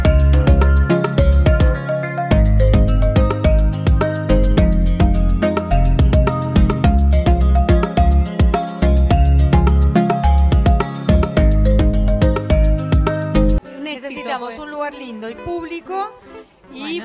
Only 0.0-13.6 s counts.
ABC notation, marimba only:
X:1
M:4/4
L:1/16
Q:1/4=106
K:Db
V:1 name="Marimba"
e z2 d z2 e z d z e z2 e z f | e z c e z e c z e3 z e z c z | e z2 f z2 e e f z2 e z4 | f z e f z f e z f3 z f z e z |
f z2 a z2 f f a z2 f z2 e z | e z c e z e c z e3 z e z c z |]